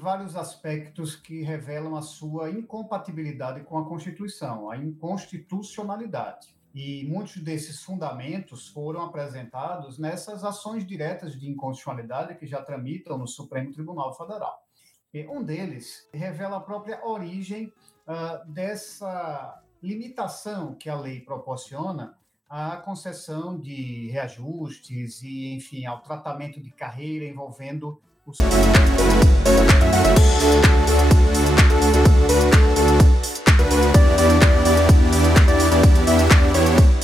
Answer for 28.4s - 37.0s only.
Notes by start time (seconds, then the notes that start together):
28.51 F#1 A3 C#4 E4 F#4 E5, open hi-hat
28.63 closed hi-hat
28.75 F#1 A3 C#4 E4 F#4 C#5, kick, clap, closed hi-hat, ride
28.87 closed hi-hat
28.98 F#1 A3 C#4 E4 F#4 B4, open hi-hat
29.10 closed hi-hat
29.22 kick, closed hi-hat, ride
29.45 F#1 A3 C#4 E4 F#4 C#5, open hi-hat
29.57 F#1 A3 C#4 E4 F#4 C#5, closed hi-hat
29.69 kick, clap, closed hi-hat, ride
29.81 F#2 A3 C#4 E4 F#4 E5, closed hi-hat
29.93 F#2 A3 C#4 E4 F#4 F#5, open hi-hat
30.05 F#1 A3 C#4 E4 F#4 E5, closed hi-hat
30.16 D2 D4 F#4 A4, kick, closed hi-hat, crash, ride
30.40 D2 D4 F#4 A4, open hi-hat
30.52 closed hi-hat
30.64 D2 D4 F#4 A4, kick, clap, closed hi-hat, ride
30.87 D2 D4 F#4 A4, open hi-hat
30.99 closed hi-hat
31.11 kick, closed hi-hat, ride
31.35 open hi-hat
31.46 closed hi-hat
31.58 kick, clap, closed hi-hat, ride
31.70 D2 D4 F#4 A4, closed hi-hat
31.82 open hi-hat
31.94 D2 D4 F#4 A4, closed hi-hat
32.05 kick, closed hi-hat, ride
32.29 D2 D4 F#4 B4, open hi-hat
32.41 closed hi-hat
32.53 D2 D4 F#4 A4, kick, clap, closed hi-hat, ride
32.76 D2 D4 F#4 A4, open hi-hat
32.88 closed hi-hat
33.00 kick, closed hi-hat, ride
33.23 open hi-hat
33.35 closed hi-hat
33.47 kick, clap, closed hi-hat, ride
33.59 D2 D4 F#4 B4, closed hi-hat
33.71 D2 D4 F#4 B4, open hi-hat
33.83 closed hi-hat
33.94 E2 B3 D4 E4 G4 D5, kick, closed hi-hat, ride
34.18 E2 B3 D4 E4 G4 D5, open hi-hat
34.30 closed hi-hat
34.42 E2 B3 D4 E4 G4 D5, kick, clap, closed hi-hat, ride
34.65 E2 B3 D4 E4 G4 D5, open hi-hat
34.77 closed hi-hat
34.89 kick, closed hi-hat, ride
35.13 open hi-hat
35.24 closed hi-hat
35.36 kick, clap, closed hi-hat, ride
35.48 E2 B3 D4 E4 G4 D5, closed hi-hat
35.60 open hi-hat
35.72 E2 B3 D4 E4 G4 D5, closed hi-hat
35.83 kick, closed hi-hat, ride
35.95 closed hi-hat
36.07 E2 B3 D4 E4 G4 E5, open hi-hat
36.19 closed hi-hat
36.31 E2 B3 D4 E4 G4 D5, kick, clap, closed hi-hat, ride
36.54 E2 B3 D4 E4 G4 C#5, open hi-hat
36.66 closed hi-hat
36.78 kick, closed hi-hat, ride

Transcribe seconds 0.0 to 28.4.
vários aspectos que revelam a sua incompatibilidade com a Constituição, a inconstitucionalidade. E muitos desses fundamentos foram apresentados nessas ações diretas de inconstitucionalidade que já tramitam no Supremo Tribunal Federal. E um deles revela a própria origem uh, dessa limitação que a lei proporciona à concessão de reajustes e, enfim, ao tratamento de carreira envolvendo os